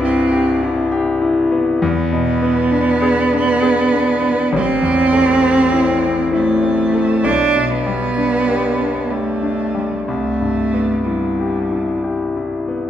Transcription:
Already playing: grand piano C2 G2 B4
0.02 cello C4, grand piano E4
0.32 grand piano G4
0.63 grand piano E4
0.92 grand piano G4
1.22 grand piano E4
1.52 grand piano B3
1.82 grand piano E2, cello B3
2.12 grand piano B2
2.42 grand piano B3
2.71 grand piano D4
3.02 grand piano G#4
3.33 grand piano D4
3.62 grand piano G#4
3.93 grand piano D4
4.22 grand piano B3
4.52 grand piano A1, cello C4
4.82 grand piano E2
5.13 grand piano A3
5.42 grand piano C4
5.73 grand piano E4
6.03 grand piano C4
6.33 cello A3, grand piano E4
6.63 grand piano C4
6.94 grand piano A3
7.24 grand piano B1, cello D4
7.56 grand piano B2
7.70 cello B3
7.86 grand piano G3
8.17 grand piano D4
8.48 grand piano G4
8.79 grand piano D4
9.10 cello A3, grand piano G4
9.43 grand piano D4
9.75 grand piano G3
10.07 grand piano C2, cello A3
10.41 grand piano G2
10.74 grand piano B3
11.04 cello G3, grand piano E4
11.39 grand piano G4
11.72 grand piano E4
12.04 grand piano G4
12.37 grand piano E4
12.68 grand piano B3

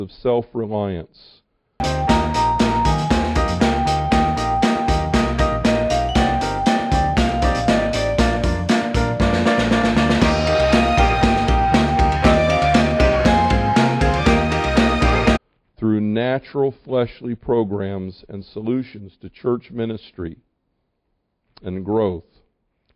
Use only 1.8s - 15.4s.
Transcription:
Already playing: vibraphone G5
1.83 fingered electric bass D2, upright piano C4 D#4 G4 C5, closed hi-hat
2.07 fingered electric bass D#2, upright piano A#3 D#4 G4 D#5, vibraphone A#5, kick, snare, closed hi-hat
2.34 fingered electric bass A#1, upright piano A#3 D#4 G4 D#5, vibraphone A#5, closed hi-hat
2.59 fingered electric bass A#1, upright piano A#3 D#4 G4 A#4, snare, closed hi-hat
2.85 fingered electric bass D#3, upright piano A#3 D#4 G4 D#5, vibraphone G#5, kick, closed hi-hat
2.98 closed hi-hat
3.10 fingered electric bass D#2, upright piano A#3 D#4 G4 C5, kick, snare, closed hi-hat
3.24 snare
3.35 upright piano A#3 D#4 G4 D#5, kick, closed hi-hat
3.48 fingered electric bass F2, closed hi-hat
3.60 fingered electric bass C#2, upright piano A#3 D#4 G4 A#4, vibraphone G5, snare, closed hi-hat
3.85 fingered electric bass D2, upright piano A#3 D#4 G4 D#5, vibraphone G5, closed hi-hat
4.11 fingered electric bass D#2, upright piano A#3 D#4 G4 D#5, kick, snare, closed hi-hat
4.36 fingered electric bass A#1, upright piano A#3 D#4 G4 D#5, closed hi-hat
4.62 upright piano A#3 D#4 G4 D#5, snare, closed hi-hat
4.75 muted fingered electric bass stroke
4.87 fingered electric bass D#2, upright piano A#3 D#4 G4 D#5, kick, closed hi-hat
5.13 fingered electric bass C2, upright piano A#3 D#4 G4 D#5, kick, snare, closed hi-hat
5.38 upright piano A#3 D#4 G4 D#5, kick, closed hi-hat
5.51 fingered electric bass A#1
5.64 fingered electric bass A#1, upright piano A#3 D#4 G4 D#5, vibraphone D#5, snare, closed hi-hat
5.90 fingered electric bass B1, upright piano A#3 D#4 G4 D#5, vibraphone F5, closed hi-hat
6.09 vibraphone F#5
6.15 fingered electric bass C2, upright piano C4 D#4 G4 D5, vibraphone G5, kick, snare, closed hi-hat
6.41 fingered electric bass G1, upright piano C4 D#4 G4 A#4, closed hi-hat
6.66 upright piano C4 D#4 G4 D5, vibraphone G5, snare, closed hi-hat
6.79 muted fingered electric bass stroke
6.92 fingered electric bass D2, upright piano C4 D#4 G4 D5, kick, closed hi-hat
7.17 fingered electric bass C2, upright piano C4 D#4 G4 F5, vibraphone F5, kick, snare, closed hi-hat
7.42 upright piano C4 D#4 G4 D5, kick, closed hi-hat
7.55 fingered electric bass A#1, closed hi-hat
7.68 fingered electric bass G#1, upright piano C4 D#4 G4 D5, vibraphone D#5, snare, closed hi-hat
7.93 fingered electric bass A1, upright piano C4 D#4 G4 D5, vibraphone D5, closed hi-hat
8.18 fingered electric bass A#1, upright piano A#3 D4 F4 D5, kick, snare, closed hi-hat
8.43 fingered electric bass F2, upright piano A#3 D4 F4 D5, kick, closed hi-hat
8.69 upright piano A#3 D4 F4 D5, snare, closed hi-hat
8.82 muted fingered electric bass stroke
8.94 fingered electric bass A#2, upright piano A#3 D4 F4 A#4, kick, closed hi-hat
9.20 fingered electric bass G2, upright piano A#3 D4 F4 D5, kick, snare
9.32 fingered electric bass F2, snare
9.45 upright piano A#3 D4 F4 D5, snare
9.57 fingered electric bass A#1, snare
9.71 upright piano A#3 D4 F4 D5, snare
9.83 fingered electric bass G#1, snare
9.94 fingered electric bass D2, upright piano A#3 D4 F4 D5, snare
10.09 snare
10.20 fingered electric bass D#2, horn section D#3 G3 A#3 G4, upright piano A#3 D#4 G4, string section D#5 D#6, vibraphone D#5, kick, snare, crash
10.46 upright piano A#3 D#4 G4, vibraphone D#5, ride
10.58 fingered electric bass C2, ride
10.71 upright piano A#3 D#4 G4, vibraphone F5, snare, ride
10.97 fingered electric bass A#1, horn section D#3 G3 A#3 G4, upright piano A#3 D#4 A#4, vibraphone G5, kick, ride
11.21 fingered electric bass G1, upright piano A#3 D#4 G4, kick, snare, ride
11.37 snare
11.46 fingered electric bass A#1, upright piano A#3 D#4 G4, vibraphone G5, kick, ride
11.72 fingered electric bass D2, upright piano A#3 D#4 G4, snare, ride
11.97 fingered electric bass D2, upright piano A#3 D#4 G4, kick, ride
12.12 ride
12.22 fingered electric bass D#2, horn section D#3 G3 C4 G4, upright piano C4 D#4 G4, string section D5 D6, vibraphone D#5, kick, snare, ride
12.47 upright piano C4 D#4 G4, vibraphone F5, ride
12.62 fingered electric bass D2, ride
12.73 upright piano C4 D#4 G4, vibraphone D#5, snare, ride
12.99 fingered electric bass C2, horn section C3 G3 G#3 G4, upright piano C4 D#4 G4, vibraphone D#5, kick, ride
13.24 fingered electric bass F2, upright piano C4 F4 G#4, string section C5 C6, vibraphone G#5, kick, snare, ride
13.50 fingered electric bass G#2, upright piano C4 F4 G#4, kick, ride
13.76 fingered electric bass C3, upright piano C4 F4 A#4, string section F4 F5, snare, ride
13.83 string section G4 G5
13.91 string section G#4 G#5
14.00 fingered electric bass D2, upright piano C4 F4 G#4, string section A#4 A#5, kick, ride
14.08 string section C5 C6
14.13 string section D5 D6, ride
14.25 fingered electric bass D#2, horn section D#3 G3 A#3 G4, upright piano A#3 D#4 G4, string section D#5 D#6, kick, snare, ride
14.50 upright piano A#3 D#4 G4, ride
14.64 fingered electric bass C2, ride
14.75 upright piano A#3 D#4 G4, snare, ride
15.00 fingered electric bass A#1, horn section D#3 G3 A#3 G4, upright piano A#3 D#4 G4, kick, ride
15.26 fingered electric bass G1, upright piano A#3 D#4 G4, kick, snare, ride

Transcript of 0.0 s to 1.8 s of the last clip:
of self reliance